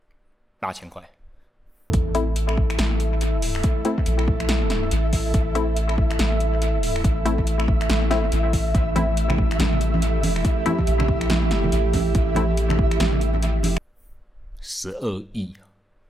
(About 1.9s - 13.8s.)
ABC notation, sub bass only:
X:1
M:4/4
L:1/8
Q:"Swing 16ths" 1/4=141
K:Cmix
V:1 name="Sub bass" clef=bass
A,,,4 A,,,4 | z2 B,,,4 A,,,2 | A,,,4 A,,,4 | A,,,4 A,,,2 A,,,2 |
A,,,4 A,,,4 | z2 B,,,4 A,,,2 | A,,,4 A,,,4 |]